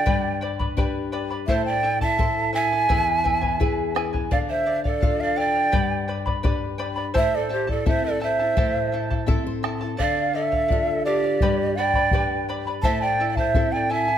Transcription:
Already playing: pan flute D5, quena G5
0.06 nylon-string guitar G2, charango G4 B4 D5 G5 B5, bombo low
0.41 charango B4 D5 G5 B5
0.59 charango B4 D5 B5, bombo low
0.77 nylon-string guitar D4 G4 B4, charango B4 D5 G5 B5, bombo low
1.12 charango B4 D5 G5 B5
1.30 charango B4 D5 B5
1.47 nylon-string guitar A2, charango E4 A4 C5 E5 A5, pan flute C5, quena E5, bombo low
1.65 pan flute D5, quena G5
1.83 charango E4 A4 E5 A5
2.01 charango E4 A4 A5, pan flute E5, quena A5, bombo low
2.18 charango E4 A4 E5 A5, nylon-string guitar E4 A4 C5, bombo low
2.53 charango E4 A4 E5 A5, pan flute E5, quena G#5
2.72 charango E4 A4 A5
2.89 nylon-string guitar E2, charango E4 G#4 B4 E5 G#5, bombo low
3.24 charango E4 B4 E5 G#5, bombo low
3.41 charango E4 B4 G#5, bombo low
3.60 charango E4 B4 E5 G#5, nylon-string guitar E4 G#4 B4, bombo low
3.95 charango E4 B4 E5 G#5, bombo rim
4.13 charango E4 B4 G#5, bombo low
4.31 nylon-string guitar D3, charango A4 D5 F5, pan flute D5, quena F5, bombo low
4.49 pan flute C5, quena E5
4.66 charango A4 D5 F5
4.84 pan flute A4, quena D5, charango D5 F5, bombo low
5.01 nylon-string guitar D4 F4 A4, charango A4 D5 F5, bombo low
5.21 pan flute D5, quena F5
5.36 charango A4 D5 F5, pan flute D5, quena G5
5.55 charango D5 F5
5.72 nylon-string guitar G2, charango G4 B4 D5 G5 B5, bombo low
6.08 charango B4 D5 G5 B5
6.26 charango B4 D5 B5, bombo low
6.43 nylon-string guitar D4 G4 B4, charango B4 D5 G5 B5, bombo low
6.78 charango B4 D5 G5 B5
6.96 charango B4 D5 B5
7.14 nylon-string guitar A2, charango E4 A4 C5 E5 A5, quena E5, bombo low
7.19 pan flute C5
7.35 pan flute A4, quena D5
7.49 charango E4 A4 E5 A5, pan flute G4, quena C5
7.67 charango E4 A4 A5, pan flute A4, quena D5, bombo low
7.86 nylon-string guitar C4 E4 A4, charango E4 A4 E5 A5, pan flute C5, quena E5, bombo low
8.04 pan flute A4, quena D5
8.20 charango E4 A4 E5 A5, pan flute C5, quena E5
8.39 charango E4 A4 A5
8.57 nylon-string guitar A2, charango E4 A4 C5 E5 A5, bombo low
8.92 charango E4 A4 E5 A5
9.10 charango E4 A4 A5, bombo low
9.27 nylon-string guitar C4 E4 A4 E5, charango E4 A4 E5 A5, bombo low
9.47 nylon-string guitar C5
9.63 charango E4 A4 E5 A5, bombo rim
9.81 charango E4 A4 A5
9.97 nylon-string guitar D3, charango A4 D5 F5, pan flute D5, quena F5, bombo low
10.33 charango A4 D5 F5, pan flute A4, quena E5
10.52 charango D5 F5, bombo low
10.68 nylon-string guitar D4 F4, charango A4 D5, bombo low
10.72 nylon-string guitar A4
11.05 pan flute G4, charango A4 D5 F5, quena D5
11.24 charango D5 F5
11.41 nylon-string guitar G2, charango G4 B4 D5 G5 B5, bombo low
11.76 charango B4 D5 G5 B5, pan flute D5, quena G5
11.94 charango B4 D5 B5, bombo low
12.11 nylon-string guitar D4 G4 B4, charango B4 D5 G5 B5, bombo low
12.49 charango B4 D5 G5 B5
12.67 charango B4 D5 B5
12.82 nylon-string guitar A2, charango E4 A4 C5 E5 A5, pan flute E5, quena A5, bombo low
13.02 pan flute D5, quena G5
13.20 charango E4 A4 E5 A5
13.30 pan flute D5, quena G5
13.36 charango E4 A4 A5, pan flute C5, quena E5, bombo low
13.54 nylon-string guitar C4 E4 A4, charango E4 A4 E5 A5, bombo low
13.72 pan flute D5, quena G5
13.89 charango E4 A4 E5 A5, pan flute E5, quena G#5
14.08 charango E4 A4 A5

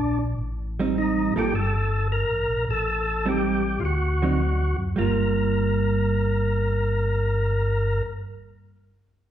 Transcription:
Already playing: tonewheel organ A#1 D4
0.38 tonewheel organ A1
0.79 hollow-body jazz guitar G3 C4 D#4
0.98 tonewheel organ D#4
1.36 tonewheel organ A1 G4, hollow-body jazz guitar G3 A#3 F4 A4
1.53 tonewheel organ G1 A4
2.12 tonewheel organ A#4
2.30 tonewheel organ A1
2.49 tonewheel organ A#1
2.69 tonewheel organ A1 A4
3.26 hollow-body jazz guitar G3 C4 D#4, tonewheel organ G4
3.80 tonewheel organ D2 F4
3.85 tonewheel organ F#4
4.22 hollow-body jazz guitar D3 F#3 C4 D#4
4.78 tonewheel organ F#2
4.96 tonewheel organ G1 A#4, hollow-body jazz guitar G3 A#3 F4

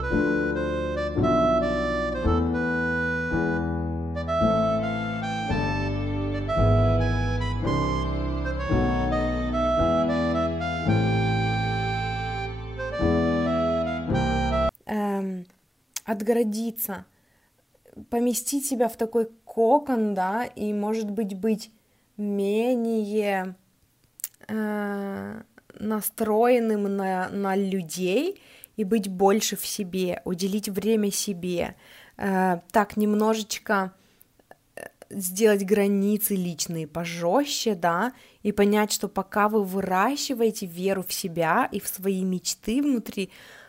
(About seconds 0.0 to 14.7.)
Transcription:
0.03 bandoneon B4
0.10 upright bass D2, grand piano D2 D3 F3 A3 F4
0.55 bandoneon C5
0.96 bandoneon D5
1.15 grand piano B1 B2 D3 F3 B3, upright bass B1
1.19 grand piano F4, bandoneon E5
1.61 bandoneon D5
2.11 bandoneon C5 D5
2.22 grand piano E2 E3 A3 B3, upright bass E2
2.26 grand piano A4, bandoneon A4
2.54 bandoneon B4
3.31 upright bass E2, grand piano E2 E3 G#3 B3
3.35 grand piano G#4
4.15 bandoneon D5
4.28 bandoneon E5
4.40 upright bass A1, grand piano A1 A2 E3 A3 C4, string section E3 C4 A4
4.45 grand piano A4
4.83 bandoneon F5
5.22 bandoneon G5
5.48 upright bass G1, grand piano G1 G2 G3 A3 D4, string section D4 G4 A4, bandoneon A5
5.52 grand piano A4
6.33 bandoneon D5
6.48 bandoneon E5
6.55 upright bass G#1, grand piano G#1 G#2 E3 G#3 B3 G#4, string section E4 G#4 B4
7.00 bandoneon G#5
7.41 bandoneon B5
7.62 grand piano C2 C3 E3 C4 D4, upright bass C2, string section D4 E4 C5
7.66 grand piano G4, bandoneon C6
8.45 bandoneon C5
8.59 bandoneon C#5
8.69 grand piano B1 B2 D#3 A3 B3 F#4, upright bass B1, string section B3 D#4 A4
9.11 bandoneon D#5
9.53 bandoneon E5
9.77 grand piano E2 E3 G#3 B3 G#4, upright bass E2, string section B3 E4 G#4
10.09 bandoneon D5
10.34 bandoneon E5
10.61 bandoneon F5
10.85 upright bass A1, grand piano A1 A2 E3 A3 C4, string section C4 G4 A4, bandoneon G5
10.89 grand piano G4
12.78 bandoneon C5
12.92 bandoneon D5
12.99 grand piano E2 E3 G#3 B3, upright bass E2, string section E4 G#4
13.03 grand piano G#4
13.45 bandoneon E5
13.86 bandoneon F5
14.07 grand piano C2 C3 E3 A#3 C4, upright bass C2, string section C4 E4 A#4
14.11 grand piano G4, bandoneon G5
14.51 bandoneon E5

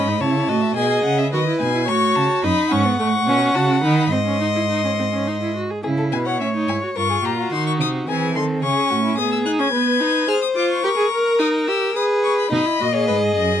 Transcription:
Already playing: cello G#2, violin D#5 B5
0.08 viola D#4
0.20 cello C#3, viola E4, violin C#5 A5
0.49 cello A2, viola F#4, violin D#5
0.62 violin E5
0.76 cello B2, viola G#4, violin D#5 G#5
1.04 cello C#3, violin F#5
1.18 violin E5
1.32 cello D#3, viola F#4, violin B4 D#5
1.47 viola E4
1.60 cello B2, viola D#4, violin G#5
1.75 viola E4
1.88 cello A2, viola F#4, violin C#5 C#6
2.15 cello C#3, violin A5
2.44 cello F#2, viola D#4, violin D#5 B5
2.71 cello G#2, viola C#4, violin F#5 C#6
2.85 viola B3
2.99 cello A2, viola A3, violin C#6
3.27 cello B2, viola C#4
3.55 cello C#3, viola F#4, violin A5
3.83 cello D#3, viola D#4, violin B5
4.11 cello G#2, viola C4, violin D#5 C6
4.27 viola C#4
4.41 viola D#4
4.55 viola E4
4.70 viola D#4
4.84 viola C#4
4.99 viola C4
5.13 viola C#4
5.28 viola D#4
5.42 viola E4
5.56 viola F#4
5.70 viola G#4
5.83 cello C#3, viola E4, violin G#4
5.97 violin A4
6.12 cello B2, violin B4 G#5
6.26 violin C#5 F#5
6.40 cello A2, viola C#4, violin E5
6.55 viola D#4
6.68 cello G#2, viola E4, violin G#5
6.83 viola F#4
6.96 cello G2, viola F4, violin A#4 C#6
7.10 violin G#4
7.23 cello A#2, violin G4 A#5
7.38 violin F#4
7.52 cello D#3, viola D#4, violin C6
7.67 violin C#6
7.80 cello C3, violin D#6
8.07 cello E3, viola C4, violin G#4 G#5
8.35 cello D#3, violin A4 C6
8.63 cello C#3, viola C#4, violin G#4 C#6
8.90 cello A2, violin F#4
9.04 violin E4
9.18 viola B3, violin G#4 D#6
9.32 violin E6
9.45 viola D#4, violin F#6
9.59 viola C#4, violin G#6
9.73 viola B3, violin B4
10.00 viola D#4
10.28 viola G#4, violin C5 F6
10.42 violin D#6
10.56 viola F4, violin D6
10.70 violin C#6
10.83 viola G4, violin A#4
10.97 viola G#4
11.11 viola A#4
11.39 viola D#4, violin D#6
11.68 viola G4, violin E6
11.95 viola G#4, violin B4 D#6
12.23 violin C#6
12.38 violin B5
12.52 cello B2, viola D#4, violin D#5 B5
12.66 viola E4
12.80 cello A#2, viola F#4, violin D#5
12.94 viola G#4, violin C#5
13.08 cello G#2, violin B4
13.36 cello F#2, violin D#5

